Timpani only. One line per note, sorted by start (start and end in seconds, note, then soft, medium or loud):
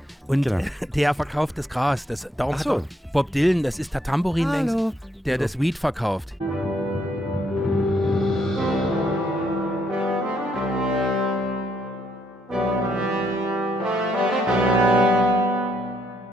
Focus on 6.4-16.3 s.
6.46 6.52 G2 medium
6.54 6.61 G2 medium
6.63 6.69 G2 medium
6.70 6.77 G2 medium
6.78 6.84 G2 medium
6.85 6.93 G2 medium
6.94 7.01 G2 medium
7.02 7.09 G2 medium
7.10 7.16 G2 medium
7.17 7.24 G2 medium
7.26 7.32 G2 medium
7.33 7.40 G2 medium
7.41 7.47 G2 medium
7.48 7.56 G2 medium
7.57 7.63 G2 loud
7.64 7.71 G2 loud
7.72 7.78 G2 loud
7.79 7.87 G2 loud
7.88 7.95 G2 loud
7.96 8.03 G2 loud
8.04 8.11 G2 loud
8.12 8.19 G2 loud
8.21 8.27 G2 loud
8.28 8.35 G2 loud
8.36 8.42 G2 loud
8.44 8.51 G2 loud
8.58 9.53 C3 loud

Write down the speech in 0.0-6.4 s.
Und Genau. der verkauft das Gras. Das, darum hat so. er Bob Dylan, das ist der Tambourinmensch, Hallo. der das Weed verkauft.